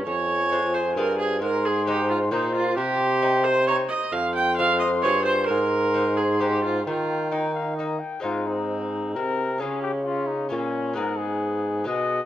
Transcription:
X:1
M:3/4
L:1/8
Q:1/4=132
K:Ab
V:1 name="Cornet"
a6 | c'4 c'2 | c'4- c' z | c'6 |
c'6 | g2 g f e g | F E3 B2 | A G F E D2 |
B A3 e2 |]
V:2 name="Viola"
d3 c B A | B A G F E F | G3 c d e | f g f e d c |
B3 A G F | F2 E2 z2 | C6 | D2 D2 D2 |
_C4 C2 |]
V:3 name="Lute"
z2 [A,CF]2 [CFA]2 | z2 [A,CE]2 [A,CE]2 | z2 [CE]2 [CE]2 | z2 [A,CF]2 [CFA]2 |
z2 [A,CE]2 [A,CE]2 | z2 [B,E]2 [B,E]2 | [A,CE]6 | [A,DF]4 [A,DF]2 |
[A,_CA]4 [A,CA]2 |]
V:4 name="Lute" clef=bass
F,,4 G,,2 | A,,4 B,,2 | C,4- C, z | F,,4 G,,2 |
A,,6 | E,4- E, z | A,,4 C,2 | D,4 B,,2 |
A,,4 _C,2 |]
V:5 name="Bassoon" clef=bass
F,,4 G,,2 | A,,4 B,,2 | C,4- C, z | F,,4 G,,2 |
A,,6 | E,4- E, z | A,,4 C,2 | D,4 B,,2 |
A,,4 _C,2 |]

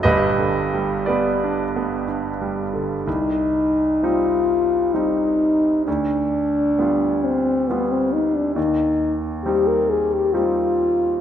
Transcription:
X:1
M:3/4
L:1/16
Q:1/4=65
K:Cm
V:1 name="French horn"
z12 | E4 F4 E4 | D6 C2 =B, C E D | E3 z G B A G F4 |]
V:2 name="Grand piano"
[G=Be]4 [GBd]4 z4 | z12 | z12 | z12 |]
V:3 name="Grand piano"
(3[G,,,G,,]2 D,2 G,2 (3=B,2 D2 B,2 (3D2 G,2 D,2 | C,,4 [G,CE]4 [G,CE]4 | D,,4 [G,=B,F]4 [G,B,F]4 | E,,4 [G,CE]4 [G,CE]4 |]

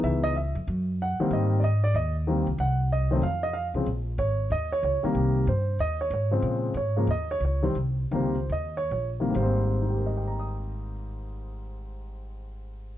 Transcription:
X:1
M:4/4
L:1/8
Q:"Swing" 1/4=188
K:Ab
V:1 name="Grand piano"
_f e f z3 _g2 | e2 [=de] d e z3 | _g2 e2 f e f z | z2 d2 e d d z |
z2 c2 e d d z | z2 d2 e d z2 | z2 c2 e d d z | z2 [EGBegbe']6- |
[EGBegbe']8 |]
V:2 name="Grand piano" clef=bass
[=E,^G,=B,^D]2 z4 z [_E,=G,_B,C]- | [E,G,B,C]2 z4 [E,G,B,C] z | z3 [E,_G,=A,C] z3 [D,F,_A,C] | z6 z [C,E,G,B,]- |
[C,E,G,B,]2 z4 z [D,F,A,C]- | [D,F,A,C]2 z [D,F,A,B,] z3 [C,E,G,C] | z2 [C,E,G,B,] z4 [C,E,G,B,] | [A,,G,B,Cc]8- |
[A,,G,B,Cc]8 |]
V:3 name="Upright bass" clef=bass
D,,3 F,, _G,,3 z | A,,4 E,,3 D,, | C,,4 F,,3 C,, | B,,,2 A,,,2 E,,2 D,, z |
C,,2 G,,2 E,,2 A,,2 | B,,2 A,,2 E,,2 D,,2 | C,,2 D,,2 E,,2 B,,,2 | A,,,8- |
A,,,8 |]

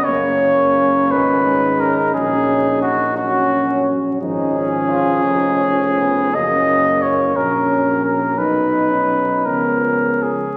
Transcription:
X:1
M:6/8
L:1/16
Q:3/8=57
K:F#
V:1 name="Cornet"
c6 B4 A2 | G4 F2 F4 z2 | G12 | d4 c2 A4 A2 |
B6 A4 G2 |]
V:2 name="Euphonium"
C12 | C4 z2 C6 | C12 | C6 C6 |
D3 C3 B,4 z2 |]
V:3 name="Flugelhorn"
A,6 D6- | D6 C4 z2 | D2 C2 E2 D2 C2 B,2 | A,6 C6 |
D6 C6 |]
V:4 name="Trombone" clef=bass
A,8 G,4 | F,4 z2 F,6 | E,12 | F,6 F,6 |
F,6 E,4 z2 |]
V:5 name="Tuba" clef=bass
F,,,6 G,,,6 | A,,,8- A,,,2 z2 | G,,,6 E,,,6 | F,,,6 A,,,6 |
B,,,6 C,,6 |]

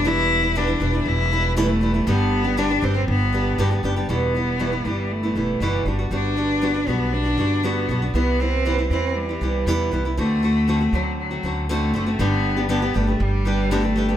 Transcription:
X:1
M:4/4
L:1/16
Q:1/4=118
K:G
V:1 name="Cello"
E4 D4 E4 A,4 | B,4 D2 C2 B,6 z2 | B,6 G,2 A,4 G,3 z | D6 B,2 D4 B,3 z |
B,2 C4 C2 G,6 z2 | A,6 F,2 F,4 A,4 | B,4 B,2 A,2 G,4 A,4 |]
V:2 name="Nylon-string guitar"
[E,,B,,E,G,B,E]3 [E,G,B,E] [E,,B,,E,G,B,E] [E,G,B,E] [E,G,B,E] [E,G,B,E]3 [E,G,B,E]2 [E,,B,,E,G,B,E] [E,G,B,E] [E,G,B,E] [E,G,B,E] | [G,,D,G,B,DG]3 [G,B,DG] [G,,D,G,B,DG] [G,B,DG] [G,B,DG] [G,B,DG]3 [G,B,DG]2 [G,,D,G,B,DG] [G,B,DG] [G,B,DG] [G,B,DG] | [E,,B,,E,G,B,E]2 [E,G,B,E]2 [E,,B,,E,G,B,E] [E,G,B,E] [E,G,B,E]3 [E,G,B,E] [E,G,B,E]2 [E,,B,,E,G,B,E]2 [G,B,DF] [B,DF] | [G,B,DF]2 [G,B,DF]2 [G,B,DF] [B,DF] [G,B,DF]3 [B,DF] [G,B,DF]2 [G,B,DF]2 [G,B,DF] [B,DF] |
[C,E,G,B,E]2 [E,G,B,E]2 [C,E,G,B,E] [G,B,E] [E,G,B,E]3 [G,B,E] [E,G,B,E]2 [C,E,G,B,E]2 [E,G,B,E] [G,B,E] | [D,A,CF]2 [D,A,CF]2 [D,A,CF] [A,CF] [D,A,CF]3 [A,CF] [D,A,CF]2 [D,A,CF]2 [D,A,CF] [A,CF] | [G,,D,G,B,DG]3 [G,B,DG] [G,,D,G,B,DG] [G,B,DG] [G,B,DG] [G,B,DG]3 [G,B,DG]2 [G,,D,G,B,DG] [G,B,DG] [G,B,DG] [G,B,DG] |]
V:3 name="Upright bass" clef=bass
E,,,6 E,,,2 E,,,8 | G,,,6 G,,,2 G,,,4 G,,,2 F,,,2 | E,,,6 G,,,4 E,,,2 F,,,2 G,,,2 | G,,,6 B,,,4 G,,,4 B,,,2 |
C,,6 E,,4 C,,2 E,,2 C,,2 | D,,6 D,,4 D,,4 F,,,2 | G,,,6 G,,,2 G,,,8 |]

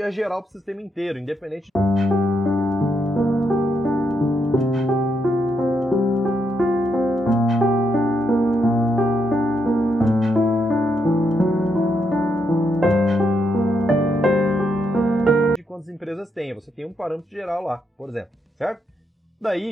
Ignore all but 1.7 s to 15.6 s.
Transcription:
X:1
M:4/4
L:1/8
Q:1/4=86
K:Gdor
V:1 name="Grand piano"
z8 | z8 | z8 | z8 |
c3 d c3 B |]
V:2 name="Grand piano"
G,, G D D, B, G D D, | C, G F C G, G F C | B,, G D B, B,, G D B, | A,, E D E, ^F, E D E, |
G,, G B, D, G, G B, D, |]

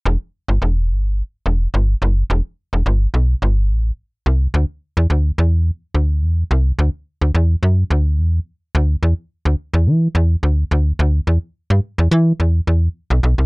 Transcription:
X:1
M:4/4
L:1/16
Q:1/4=107
K:Em
V:1 name="FM bass" clef=bass
E,,, z2 G,,, E,,,2 G,,,3 z E,,,2 G,,,2 F,,,2 | E,,, z2 E,,, G,,,2 B,,,2 G,,,2 A,,,2 z2 C,,2 | D,, z2 E,, D,,2 E,,3 z D,,2 E,,2 C,,2 | D,, z2 D,, E,,2 F,,2 D,,2 E,,2 z2 D,,2 |
E,, z2 D,, z E,, E,2 E,,2 D,,2 D,,2 D,,2 | E,, z2 G,, z E,, E,2 E,,2 E,,2 z B,,, B,,, C,, |]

